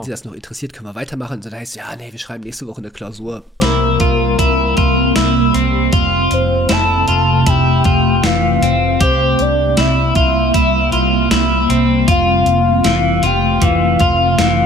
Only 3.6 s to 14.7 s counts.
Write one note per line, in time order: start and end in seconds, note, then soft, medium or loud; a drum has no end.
3.60 3.96 C2 medium
3.60 5.89 C3 medium
3.60 5.90 G3 medium
3.60 5.90 A#3 medium
3.60 14.66 C4 medium
3.60 4.00 E4 medium
3.60 snare medium
3.60 closed hi-hat medium
3.64 5.55 A#4 medium
4.00 4.34 C2 medium
4.00 4.38 F4 medium
4.00 kick medium
4.00 closed hi-hat soft
4.39 4.73 C2 medium
4.39 4.77 E4 medium
4.39 kick medium
4.39 closed hi-hat medium
4.77 5.11 C2 medium
4.77 5.15 F4 medium
4.77 kick medium
4.77 closed hi-hat soft
5.16 5.50 C2 medium
5.16 5.54 E4 medium
5.16 snare loud
5.16 closed hi-hat medium
5.54 5.88 C2 medium
5.54 5.93 C4 medium
5.54 closed hi-hat soft
5.93 6.26 F1 medium
5.93 8.97 C3 medium
5.93 8.97 A3 medium
5.93 6.69 F4 medium
5.93 kick loud
5.93 closed hi-hat medium
6.31 6.65 F1 medium
6.31 6.73 C5 medium
6.31 closed hi-hat soft
6.69 7.03 F1 medium
6.69 7.08 E4 medium
6.69 7.51 A5 loud
6.69 snare medium
6.69 closed hi-hat medium
7.08 7.42 F1 medium
7.08 7.46 F4 medium
7.08 closed hi-hat medium
7.46 7.80 F1 medium
7.46 7.85 E4 medium
7.46 8.27 G5 medium
7.46 kick medium
7.46 closed hi-hat medium
7.84 8.19 F1 medium
7.84 8.23 F4 medium
7.84 kick medium
7.84 closed hi-hat soft
8.23 8.57 F1 medium
8.23 8.62 E3 medium
8.23 9.01 F5 loud
8.23 snare loud
8.23 closed hi-hat medium
8.62 8.96 F1 medium
8.62 9.00 C4 medium
8.62 closed hi-hat medium
9.00 9.34 C2 medium
9.00 14.66 C3 medium
9.00 12.05 G3 medium
9.00 12.05 A#3 medium
9.00 9.77 G4 medium
9.00 9.43 C5 medium
9.00 kick loud
9.00 closed hi-hat medium
9.39 9.73 C2 medium
9.39 9.82 D5 loud
9.39 closed hi-hat soft
9.77 10.11 C2 medium
9.77 10.16 E4 medium
9.77 11.33 E5 medium
9.77 snare medium
9.77 closed hi-hat medium
10.15 10.49 C2 medium
10.15 10.54 F4 medium
10.15 kick medium
10.15 closed hi-hat soft
10.54 10.88 C2 medium
10.54 10.92 E4 medium
10.54 kick medium
10.54 closed hi-hat medium
10.92 11.26 C2 medium
10.92 11.31 F4 medium
10.92 closed hi-hat soft
11.31 11.65 C2 medium
11.31 11.69 E4 medium
11.31 snare loud
11.31 closed hi-hat medium
11.69 12.03 C2 medium
11.69 12.08 C4 medium
11.69 closed hi-hat medium
12.08 12.42 F1 medium
12.08 14.66 A3 medium
12.08 12.85 F4 medium
12.08 13.27 F5 loud
12.08 kick loud
12.08 closed hi-hat medium
12.46 12.80 F1 medium
12.46 closed hi-hat soft
12.84 13.19 F1 medium
12.84 13.23 E3 medium
12.84 snare medium
12.84 closed hi-hat medium
13.23 13.57 F1 medium
13.23 13.62 F4 medium
13.23 13.66 G5 medium
13.23 closed hi-hat soft
13.62 13.95 F1 medium
13.62 14.00 E3 medium
13.62 14.66 F5 loud
13.62 kick medium
13.62 closed hi-hat medium
13.99 14.34 F1 medium
13.99 14.39 F4 medium
13.99 kick medium
13.99 closed hi-hat soft
14.38 14.66 F1 medium
14.38 14.66 E3 medium
14.38 snare loud
14.38 closed hi-hat medium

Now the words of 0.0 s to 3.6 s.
Wenn Sie das noch interessiert, können wir weitermachen. Und dann heißt es, ja, nee, wir schreiben nächste Woche eine Klausur,